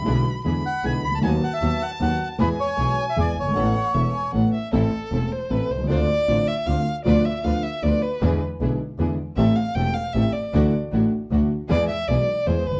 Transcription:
X:1
M:3/4
L:1/16
Q:1/4=155
K:A
V:1 name="Bandoneon"
z6 f2 g2 b a | g2 f e3 f2 f3 z | B2 c4- c e d2 c2- | c8 z4 |
[K:Am] z12 | z12 | z12 | z12 |
z12 | z12 | z12 |]
V:2 name="Violin"
b4 b8 | a12 | g12 | f4 e2 g2 f2 e2 |
[K:Am] A6 c2 B2 c2 | d6 e2 f3 z | d2 e2 f2 e2 d2 B2- | B2 z8 z2 |
e2 f2 g2 f2 e2 d2- | d2 z8 z2 | d2 e2 d4 c2 B2 |]
V:3 name="String section"
[DEG]2 z2 [DEG]2 z2 [DEG]2 z2 | [B,^DF]2 z2 [B,DF]2 z2 [B,DF]2 z2 | [B,EG]2 z2 [B,EG]2 z2 [B,EG]2 z2 | [B,CA]2 z2 [B,CA]2 z2 [B,CA]2 z2 |
[K:Am] [CEA]2 z2 [CEA]2 z2 [CEA]2 z2 | [DFc]2 z2 [DFc]2 z2 [DFc]2 z2 | [DFB]2 z2 [DFB]2 z2 [DFB]2 z2 | [DE^G]2 z2 [DEG]2 z2 [DEG]2 z2 |
[CGA]2 z2 [CGA]2 z2 [CGA]2 z2 | [DE^F]2 z2 [DEF]2 z2 [DEF]2 z2 | [B,E^G]2 z2 [B,EG]2 z2 [B,EG]2 z2 |]
V:4 name="Grand piano" clef=bass
[B,,,B,,D,G,B,E]2 z2 [E,,D,E,G,B,E]2 z2 [B,,,B,,D,G,B,E]2 z/2 =C,,/2 ^C,,/2 D,,/2 | [^D,,^D,F,B,F]2 z2 [D,,D,F,B,F]2 z2 [D,,D,F,B,F]2 z2 | [E,,E,G,B,G]2 z2 [B,,,B,,E,G,B,G]2 z2 [E,,E,G,B,G]2 z/2 F,,,/2 =G,,,/2 ^G,,,/2 | [A,,,A,,E,B,CA]2 z2 [E,,,E,,E,B,CA]2 z2 [A,,,A,,E,B,CA]2 z2 |
[K:Am] [A,,,A,,E,A,CA]2 z2 [E,,,E,,E,A,CA]2 z2 [A,,,A,,E,A,CA]2 z/2 B,,,/2 C,,/2 ^C,,/2 | [D,,D,A,CF]2 z2 [A,,,A,,D,A,CF]2 z2 [D,,D,A,CF]2 z2 | [D,,D,F,B,F]2 z2 [D,,D,F,B,F]2 z2 [D,,D,F,B,F]2 z2 | [E,,D,E,^G,B,E]2 z2 [B,,,B,,D,G,B,E]2 z2 [E,,D,E,G,B,E]2 z2 |
[A,,,A,,E,A,CG]2 z2 [E,,,E,,E,A,CG]2 z2 [A,,,A,,E,A,CG]2 z2 | [D,,D,E,A,D^F]2 z2 [A,,,A,,E,A,DF]2 z2 [D,,D,E,A,DF]2 z2 | [E,,E,^G,B,^G]2 z2 [B,,,B,,E,G,B,G]2 z2 [E,,E,G,B,G]2 z/2 ^F,,,/2 =G,,,/2 z/2 |]
V:5 name="Double bass" clef=bass
B,,,2 z2 E,,2 z2 B,,,2 C,,2 | ^D,,2 z2 D,,2 z2 D,,2 z2 | E,,2 z2 B,,,2 z2 E,,2 =G,,,2 | A,,,2 z2 E,,,2 z2 A,,,2 z2 |
[K:Am] A,,,2 z2 E,,,2 z2 A,,,2 C,,2 | D,,2 z2 A,,,2 z2 D,,2 z2 | D,,2 z2 D,,2 z2 D,,2 z2 | E,,2 z2 B,,,2 z2 E,,2 z2 |
A,,,2 z2 E,,,2 z2 A,,,2 z2 | D,,2 z2 A,,,2 z2 D,,2 z2 | E,,2 z2 B,,,2 z2 E,,2 G,,,2 |]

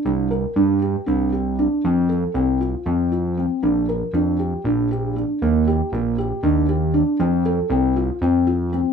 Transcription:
X:1
M:7/8
L:1/8
Q:1/4=118
K:Eblyd
V:1 name="Felt piano"
D B D G D G D | C A C F C F C | D B D G D G D | B, G B, G D G D |
C A C F C F C |]
V:2 name="Analog synth bass" clef=bass
C,,2 G,,2 C,,3 | F,,2 C,,2 F,,3 | B,,,2 F,,2 B,,,3 | E,,2 B,,,2 E,,3 |
F,,2 C,,2 F,,3 |]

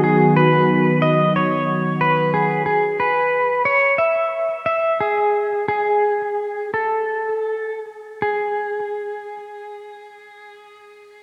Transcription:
X:1
M:4/4
L:1/8
Q:1/4=88
K:Bmix
V:1 name="Pedal steel guitar"
G B2 d c2 B G | G B2 c e2 e G- | G G3 A3 z | G8 |]
V:2 name="Analog synth pad" clef=bass
[D,F,B,F]8 | z8 | z8 | z8 |]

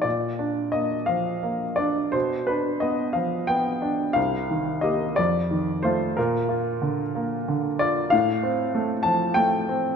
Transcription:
X:1
M:6/8
L:1/8
Q:3/8=60
K:Bb
V:1 name="Grand piano"
d2 e f2 d | c =B e f g2 | f2 e d2 c | B2 z3 d |
f3 a g2 |]
V:2 name="Grand piano"
B,, D B, F, B, D | =B,, D =B, F, B, D | C,, E, [B,G] F,, E, [A,F] | B,, F D, B, D, F |
A,, C A, F, A, C |]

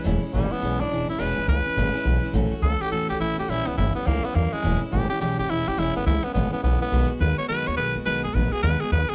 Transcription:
X:1
M:4/4
L:1/8
Q:"Swing" 1/4=210
K:E
V:1 name="Tenor saxophone"
z2 =G, B,2 =D2 E | B2 B6 | z2 A =G A G E G | E B, E B, ^A, B, A, G,- |
G, z =G G G G E G | E B, E B, B, B, B, B,- | B, z B c B c B z | B G B G B G B G |]
V:2 name="Steel-string acoustic guitar"
[E,,B,,E,G,CE] [E,G,CE] [E,G,CE] [E,G,CE] [E,,B,,E,G,CE] [E,G,CE] [E,G,CE] [E,G,CE] | [E,,B,,E,G,CE] [E,G,CE] [E,G,CE] [E,G,CE] [E,,B,,E,G,CE] [E,G,CE] [E,G,CE] [E,G,CE] | [A,,E,A,CF] [A,CF] [E,A,CF] [A,CF] [A,,E,A,CF] [A,CF] [E,A,CF] [A,CF] | [^A,,E,=G,CE] [G,CE] [E,G,CE] [G,CE] [A,,E,G,CE] [G,CE] [E,G,CE] [G,CE] |
[E,,B,,E,G,CE] [E,G,CE] [E,G,CE] [E,G,CE] [E,,B,,E,G,CE] [E,G,CE] [E,G,CE] [E,G,CE] | [E,,B,,E,G,CE] [E,G,CE] [E,G,CE] [E,G,CE] [E,,B,,E,G,CE] [E,G,CE] [E,G,CE] [E,G,CE] | [B,,D,G,B,F] [G,B,F] [D,G,B,F] [G,B,F] [B,,D,G,B,F] [G,B,F] [D,G,B,F] [G,B,F] | [B,,D,G,B,F] [G,B,F] [D,G,B,F] [G,B,F] [B,,D,G,B,F] [G,B,F] [D,G,B,F] [B,F] |]
V:3 name="Upright bass" clef=bass
E,,, z G,,, z B,,, G,,, E,,, G,,, | E,,, G,,, C,, z G,,, z B,,, z | A,,, z C,, z E,, C,, A,,, C,, | ^A,,, C,, =G,,, z C,, z E,, z |
E,,, z G,,, z B,,, G,,, E,,, G,,, | E,,, G,,, C,, z G,,, z B,,, z | B,,, z D,, z F,, D,, B,,, D,, | B,,, D,, A,,, z D,, z D,, z |]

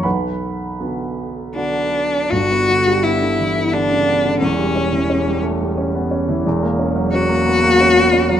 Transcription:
X:1
M:3/4
L:1/16
Q:1/4=88
K:Glyd
V:1 name="Cello"
z8 D4 | F4 E4 D4 | C6 z6 | z4 F8 |]
V:2 name="Grand piano"
[Bfb]8- [Bfb]2 z2 | z12 | z12 | z12 |]
V:3 name="Grand piano" clef=bass
B,,,4 [D,B,F]4 [D,B,F]4 | [G,,,G,,] B, D, G, B, D, E, B, D, C, B, D, | [E,,,E,,] G, C E, C G, A, G, C B, C E, | [E,,,E,,] ^A, C F, C A, B, A, C B, C F, |]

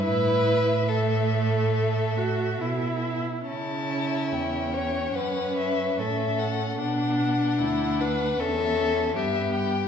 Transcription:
X:1
M:4/4
L:1/16
Q:1/4=73
K:Amix
V:1 name="Violin"
e12- e3 z | a4 g4 f2 e2 e2 f2 | f8 e4 e2 g2 |]
V:2 name="Violin"
B4 A8- A2 z2 | E6 c2 B4 A4 | D6 B2 A4 G4 |]
V:3 name="Viola"
E4 A,6 F2 E4 | C16 | D4 E2 D2 C4 B,4 |]
V:4 name="Cello" clef=bass
A,,12 B,,3 z | C,4 E,,4 F,,4 A,,4 | B,,4 D,,4 E,,4 G,,4 |]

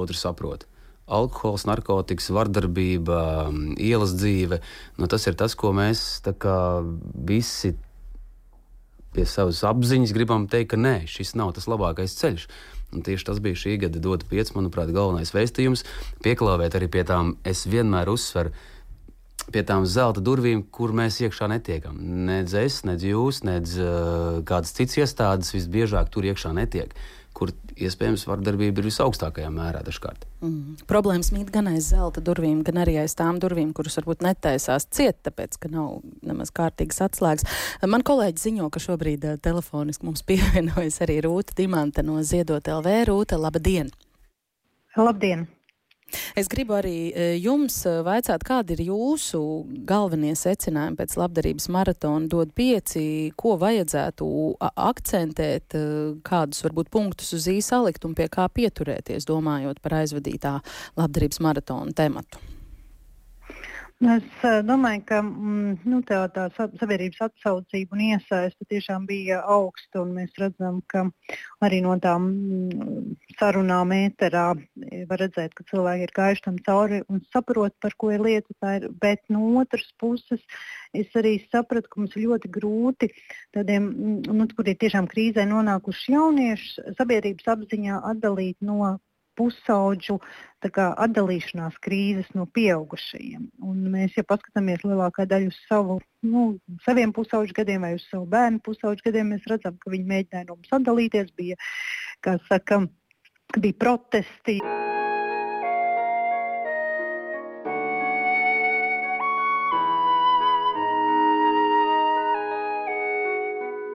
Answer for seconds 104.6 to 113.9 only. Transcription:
X:1
M:3/4
L:1/16
Q:1/4=58
K:A#phr
V:1 name="Flute"
g4 e4 d3 z | [K:G#m] f6 c'2 b4 | a6 g2 f3 z |]
V:2 name="Harp"
(3[A,,,GA]2 C2 A2 (3c2 A2 c2 (3A2 E2 C2 | [K:G#m] (3=D,,2 C2 =A2 (3f2 c2 f2 (3E,,2 B,2 [Gf]2 | (3G,,2 B,2 G2 (3d2 B2 d2 (3G2 F2 B,2 |]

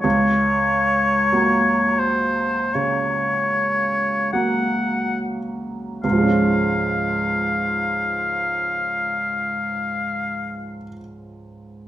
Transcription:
X:1
M:4/4
L:1/8
Q:1/4=41
K:Db
V:1 name="Oboe"
d3 c d2 g z | f8 |]
V:2 name="Grand piano" clef=bass
D,,2 [G,B,G]2 D,2 [G,B,G]2 | [D,,A,,F,A,DF]8 |]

